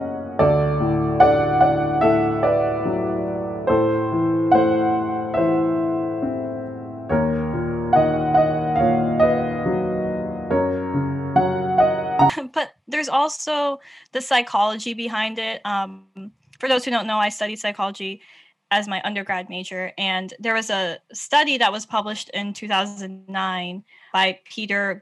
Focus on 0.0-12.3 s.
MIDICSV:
0, 0, Header, 1, 2, 480
1, 0, Start_track
1, 0, Tempo, 821918
1, 230, Time_signature, 4, 2, 24, 8
1, 1668, Tempo, 839161
1, 3108, Tempo, 853485
1, 7001, End_track
2, 0, Start_track
2, 0, Title_t, "Upright piano"
2, 0, Program_c, 0, 0
2, 0, Control_c, 0, 64, 127
2, 0, Note_on_c, 0, 42, 49
2, 0, Note_on_c, 0, 49, 41
2, 0, Note_on_c, 0, 61, 43
2, 0, Note_on_c, 0, 73, 53
2, 0, Note_on_c, 0, 75, 52
2, 0, Note_on_c, 0, 78, 62
2, 0, Note_on_c, 0, 80, 58
2, 201, Note_off_c, 0, 42, 0
2, 208, Note_off_c, 0, 49, 0
2, 215, Note_off_c, 0, 61, 0
2, 229, Note_on_c, 0, 69, 53
2, 229, Note_on_c, 0, 74, 76
2, 232, Note_on_c, 0, 38, 50
2, 237, Note_off_c, 0, 73, 0
2, 237, Control_c, 0, 64, 0
2, 238, Note_off_c, 0, 80, 0
2, 241, Note_off_c, 0, 75, 0
2, 242, Note_off_c, 0, 78, 0
2, 325, Control_c, 0, 64, 127
2, 468, Note_on_c, 0, 45, 40
2, 684, Note_off_c, 0, 69, 0
2, 699, Note_off_c, 0, 74, 0
2, 701, Note_on_c, 0, 78, 81
2, 707, Note_on_c, 0, 74, 65
2, 708, Note_on_c, 0, 50, 42
2, 926, Note_off_c, 0, 78, 0
2, 930, Note_off_c, 0, 74, 0
2, 937, Note_on_c, 0, 78, 69
2, 947, Note_on_c, 0, 74, 53
2, 1168, Note_off_c, 0, 74, 0
2, 1175, Note_off_c, 0, 45, 0
2, 1175, Note_on_c, 0, 76, 73
2, 1183, Note_on_c, 0, 45, 44
2, 1184, Note_on_c, 0, 69, 54
2, 1188, Note_off_c, 0, 78, 0
2, 1407, Note_off_c, 0, 69, 0
2, 1419, Note_on_c, 0, 74, 61
2, 1427, Note_off_c, 0, 76, 0
2, 1429, Note_on_c, 0, 71, 42
2, 1645, Note_off_c, 0, 50, 0
2, 1667, Note_on_c, 0, 54, 41
2, 1882, Note_off_c, 0, 74, 0
2, 1887, Note_off_c, 0, 71, 0
2, 2125, Note_off_c, 0, 45, 0
2, 2127, Note_off_c, 0, 38, 0
2, 2134, Note_off_c, 0, 54, 0
2, 2135, Note_on_c, 0, 72, 64
2, 2147, Note_on_c, 0, 69, 48
2, 2149, Note_on_c, 0, 45, 49
2, 2156, Control_c, 0, 64, 0
2, 2244, Control_c, 0, 64, 127
2, 2390, Note_on_c, 0, 52, 39
2, 2605, Note_off_c, 0, 69, 0
2, 2617, Note_on_c, 0, 78, 70
2, 2627, Note_off_c, 0, 72, 0
2, 2628, Note_on_c, 0, 57, 40
2, 2636, Note_on_c, 0, 72, 59
2, 3087, Note_on_c, 0, 76, 60
2, 3089, Note_off_c, 0, 72, 0
2, 3102, Note_off_c, 0, 52, 0
2, 3107, Note_on_c, 0, 72, 48
2, 3111, Note_on_c, 0, 52, 41
2, 3117, Note_off_c, 0, 78, 0
2, 3566, Note_off_c, 0, 57, 0
2, 3586, Note_on_c, 0, 60, 38
2, 3802, Note_off_c, 0, 76, 0
2, 3811, Note_off_c, 0, 72, 0
2, 4056, Note_off_c, 0, 45, 0
2, 4057, Note_off_c, 0, 52, 0
2, 4062, Note_off_c, 0, 60, 0
2, 4076, Note_on_c, 0, 73, 61
2, 4080, Note_on_c, 0, 39, 50
2, 4085, Control_c, 0, 64, 0
2, 4089, Note_on_c, 0, 70, 48
2, 4197, Control_c, 0, 64, 127
2, 4321, Note_on_c, 0, 46, 37
2, 4541, Note_off_c, 0, 70, 0
2, 4544, Note_on_c, 0, 78, 70
2, 4560, Note_on_c, 0, 51, 42
2, 4561, Note_on_c, 0, 75, 52
2, 4572, Note_off_c, 0, 73, 0
2, 4770, Note_off_c, 0, 78, 0
2, 4778, Note_on_c, 0, 78, 66
2, 4781, Note_off_c, 0, 75, 0
2, 4794, Note_on_c, 0, 75, 56
2, 5011, Note_on_c, 0, 77, 70
2, 5018, Note_off_c, 0, 75, 0
2, 5028, Note_off_c, 0, 46, 0
2, 5030, Note_on_c, 0, 73, 54
2, 5035, Note_off_c, 0, 78, 0
2, 5037, Note_on_c, 0, 46, 42
2, 5247, Note_off_c, 0, 77, 0
2, 5257, Note_off_c, 0, 73, 0
2, 5258, Note_on_c, 0, 75, 73
2, 5276, Note_on_c, 0, 71, 43
2, 5497, Note_off_c, 0, 51, 0
2, 5517, Note_on_c, 0, 54, 40
2, 5727, Note_off_c, 0, 75, 0
2, 5736, Note_off_c, 0, 71, 0
2, 5976, Note_off_c, 0, 46, 0
2, 5977, Note_off_c, 0, 39, 0
2, 5983, Note_off_c, 0, 54, 0
2, 5993, Note_on_c, 0, 70, 46
2, 5995, Note_on_c, 0, 73, 66
2, 5997, Note_on_c, 0, 42, 48
2, 6006, Control_c, 0, 64, 0
2, 6094, Control_c, 0, 64, 127
2, 6237, Note_on_c, 0, 49, 37
2, 6452, Note_off_c, 0, 70, 0
2, 6472, Note_off_c, 0, 73, 0
2, 6473, Note_on_c, 0, 54, 42
2, 6474, Note_on_c, 0, 78, 64
2, 6480, Note_on_c, 0, 73, 50
2, 6701, Note_off_c, 0, 73, 0
2, 6704, Note_off_c, 0, 78, 0
2, 6712, Note_on_c, 0, 78, 66
2, 6722, Note_on_c, 0, 75, 54
2, 6934, Note_off_c, 0, 49, 0
2, 6938, Note_off_c, 0, 75, 0
2, 6943, Note_on_c, 0, 49, 44
2, 6943, Note_on_c, 0, 82, 83
2, 6948, Note_off_c, 0, 78, 0
2, 6956, Note_on_c, 0, 78, 63
2, 7001, Note_off_c, 0, 42, 0
2, 7001, Note_off_c, 0, 49, 0
2, 7001, Note_off_c, 0, 54, 0
2, 7001, Note_off_c, 0, 78, 0
2, 7001, Note_off_c, 0, 82, 0
2, 7001, End_track
0, 0, End_of_file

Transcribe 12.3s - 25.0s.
but there's also the psychology behind it. Um, for those who don't know, I studied psychology as my undergrad major. And there was a study that was published in 2009 by Peter